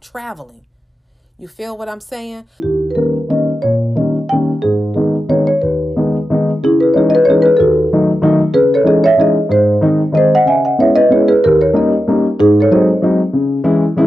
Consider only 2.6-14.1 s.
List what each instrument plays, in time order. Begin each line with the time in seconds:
2.63 upright piano D#2, marimba G4
2.91 marimba B4
2.95 upright piano D#3 G3 A#3 C#4, marimba A#4
3.29 upright piano D#3 G3 A#3 C#4, marimba D#5
3.62 upright piano A#2, marimba C#5
3.95 upright piano D#3 G3 A#3 C#4, marimba D#5
4.29 upright piano D#3 G3 A#3 C#4, marimba G5
4.62 upright piano G#2, marimba G#4
4.94 upright piano D#3 G#3 B3 D#4, marimba G#4
5.29 upright piano D#3 G#3 B3 D#4, marimba C#5
5.47 marimba C#5
5.62 upright piano D#2, marimba B4
5.96 upright piano D#3 G#3 B3 D#4
6.30 upright piano D#3 G#3 B3 D#4
6.63 upright piano C#3, marimba E4 G#4
6.80 marimba G#4 B4
6.94 upright piano E3 G#3 C#4 D#4, marimba G#4 C#5
7.10 marimba D#5
7.15 marimba B4
7.25 upright piano E3 G#3 C#4, marimba C#5
7.30 upright piano D#4, marimba G#4
7.42 marimba G#4 B4
7.57 upright piano D#2, marimba F#4 A4
7.92 upright piano D#3 F#3 A3 D#4
8.22 upright piano D#3 F#3 A3 D#4
8.54 upright piano C#3, marimba G#4 B4
8.74 marimba A4 C#5
8.84 upright piano E3 G#3 C#4 D#4, marimba G#4 D#5
9.04 marimba C#5 E5
9.17 upright piano E3 G#3 C#4 D#4, marimba G#4 D#5
9.49 upright piano G#2, marimba G#4 C5
9.81 upright piano D#3 G#3 C4 D#4
10.12 upright piano D#3 G#3 C4 D#4, marimba D#5
10.17 marimba C5
10.35 marimba D#5 F#5
10.46 upright piano C#3, marimba E5 G#5
10.65 marimba D#5 F#5
10.79 upright piano G#3 B3 C#4 E4, marimba C#5 E5
10.96 marimba B4 D#5
11.09 upright piano G#3 B3 C#4 E4, marimba G#4 C#5
11.28 marimba G#4 B4
11.44 upright piano D#2, marimba G4 A#4
11.61 marimba A#4 C#5
11.73 upright piano G3 A#3 C#4 D#4, marimba A#4 D#5
12.08 upright piano G3 A#3 C#4 D#4
12.39 upright piano G#2, marimba D#4 G#4
12.60 marimba A4 C#5
12.71 upright piano F#3 G#3 C4 D#4, marimba C5 D#5
13.02 upright piano F#3 G#3 C4 D#4
13.33 upright piano C#3
13.64 upright piano E3 G#3 C#4 E4
13.97 upright piano E3 G#3 C#4 E4